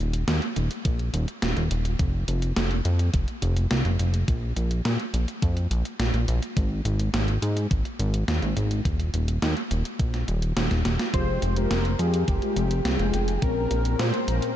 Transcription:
0.00 D#1
0.13 closed hi-hat
0.28 D#2, snare, closed hi-hat
0.42 closed hi-hat
0.56 D#1, closed hi-hat
0.71 closed hi-hat
0.85 A#1, kick, closed hi-hat
0.99 closed hi-hat
1.14 D#1, closed hi-hat
1.28 closed hi-hat
1.42 D#1, snare, closed hi-hat
1.57 D#1, closed hi-hat
1.71 D#1, closed hi-hat
1.85 closed hi-hat
1.99 F1, kick, closed hi-hat
2.28 F1, closed hi-hat
2.42 closed hi-hat
2.56 F1, snare, closed hi-hat
2.71 closed hi-hat
2.85 F2, closed hi-hat
2.99 closed hi-hat
3.14 F1, kick, closed hi-hat
3.28 closed hi-hat
3.42 F1, closed hi-hat
3.56 closed hi-hat
3.71 C2, snare, closed hi-hat
3.85 F1, closed hi-hat
3.99 F1, closed hi-hat
4.14 closed hi-hat
4.28 A#1, kick, closed hi-hat
4.56 A#1, closed hi-hat
4.71 closed hi-hat
4.85 A#2, snare, closed hi-hat
5.00 closed hi-hat
5.14 A#1, closed hi-hat
5.28 closed hi-hat
5.42 F2, kick, closed hi-hat
5.57 closed hi-hat
5.71 A#1, closed hi-hat
5.85 closed hi-hat
5.99 A#1, snare, closed hi-hat
6.14 A#1, closed hi-hat
6.28 A#1, closed hi-hat
6.42 closed hi-hat
6.57 G#1, kick, closed hi-hat
6.85 G#1, closed hi-hat
6.99 closed hi-hat
7.14 G#1, snare, closed hi-hat
7.28 closed hi-hat
7.42 G#2, closed hi-hat
7.57 closed hi-hat
7.71 G#1, kick, closed hi-hat
7.85 closed hi-hat
7.99 G#1, closed hi-hat
8.14 closed hi-hat
8.28 D#2, snare, closed hi-hat
8.42 G#1, closed hi-hat
8.57 G#1, closed hi-hat
8.71 closed hi-hat
8.85 D#1, kick, closed hi-hat
9.00 closed hi-hat
9.14 D#1, closed hi-hat
9.28 closed hi-hat
9.42 D#2, snare, closed hi-hat
9.57 closed hi-hat
9.71 D#1, closed hi-hat
9.85 closed hi-hat
9.99 A#1, kick, closed hi-hat
10.14 snare, closed hi-hat
10.28 D#1, closed hi-hat
10.42 closed hi-hat
10.57 D#1, snare, closed hi-hat
10.71 D#1, snare, closed hi-hat
10.85 D#1, snare, closed hi-hat
10.99 snare, closed hi-hat
11.14 F1 G#3 F4 G4 C5, kick, closed hi-hat
11.42 F1, closed hi-hat
11.50 C5
11.56 G#3 F4 G4 A#4, closed hi-hat
11.71 F1, snare, closed hi-hat
11.85 closed hi-hat
11.99 F2 G#3 F4 G4 G#4, closed hi-hat
12.14 closed hi-hat
12.28 F1 G4, kick, closed hi-hat
12.42 G#3 F4 G4, closed hi-hat
12.56 F1, closed hi-hat
12.71 closed hi-hat
12.85 C2 G#4, snare, closed hi-hat
12.99 F1 G#3 F4 G5, closed hi-hat
13.14 F1, closed hi-hat
13.28 closed hi-hat
13.42 A#1 A#2 C4 C#4 A#4, kick, closed hi-hat
13.71 A#1, closed hi-hat
13.85 A#2 C4 C#4 A#4, closed hi-hat
13.99 A#2 C5, snare, closed hi-hat
14.14 closed hi-hat
14.28 A#1 A#2 C4 C#4 A#4, closed hi-hat
14.42 closed hi-hat

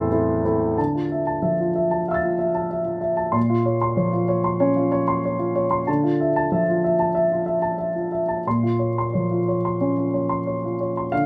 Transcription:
Already playing: E2 A2 C4 E4 A4 C5 C6 E6 A6
0.11 C4 E4 A4
0.45 C4 E4 A4
0.77 D3 A5
0.95 F4
1.12 E5
1.27 A5
1.42 F3 E5
1.60 F4
1.76 E5
1.91 A5
2.08 E5 F5 E6
2.14 A6
2.23 F4
2.39 E5
2.55 A5
2.71 E5
2.85 F4
3.01 E5
3.17 A5
3.32 A#2 C6
3.50 F4
3.66 C#5
3.81 C6
3.97 F3 C#5
4.13 F4
4.28 C#5
4.44 C6
4.60 C#4 C#5
4.76 F4
4.92 C#5
5.08 C6
5.25 C#5
5.39 F4
5.55 C#5
5.71 C6
5.87 D3 A5
6.03 F4
6.20 E5
6.36 A5
6.52 F3 E5
6.68 F4
6.84 E5
6.99 A5
7.15 E5
7.32 F4
7.46 E5
7.62 A5
7.78 E5
7.95 F4
8.12 E5
8.28 A5
8.47 A#2 C6
8.63 F4
8.79 C#5
8.98 C6
9.14 F3 C#5
9.31 F4
9.48 C#5
9.65 C6
9.81 C#4 C#5
9.97 F4
10.14 C#5
10.29 C6
10.47 C#5
10.65 F4
10.81 C#5
10.97 C6
11.12 D3 F5

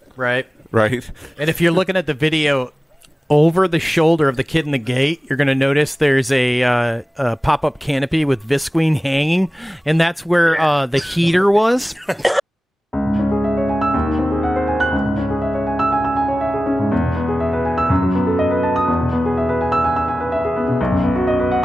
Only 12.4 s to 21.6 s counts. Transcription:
12.93 C#2
13.05 G#2
13.19 C#4
13.31 G#4
13.44 E5
13.57 C#5
13.69 G#5
13.81 E6
13.94 D#2
14.06 D#3
14.19 C4
14.31 G#4
14.43 F#5
14.56 C5
14.68 G#5
14.80 F#6
14.92 C#2
15.05 G#2
15.18 C#4
15.30 G#4
15.42 E5
15.54 C#5
15.67 G#5
15.79 E6
15.92 G#5
16.05 E6
16.16 G#5
16.28 C#5
16.41 E5
16.54 G#4
16.66 C#4
16.79 G#2
16.92 E2
17.03 B2
17.15 B3
17.28 G#4
17.40 E5
17.53 B4
17.65 G#5
17.78 E6
17.90 F#2
18.02 F#3
18.15 B3
18.27 A4
18.39 D#5
18.51 B4
18.63 A5
18.76 D#6
18.88 E2
19.01 B2
19.13 B3
19.26 G#4
19.37 E5
19.49 B4
19.61 G#5
19.72 E6
19.84 G#5
19.96 E6
20.08 G#5
20.20 B4
20.32 E5
20.45 G#4
20.56 B3
20.68 B2
20.81 B1
20.92 F#2
21.04 B3
21.15 F#4
21.27 D#5
21.40 B4
21.51 F#5

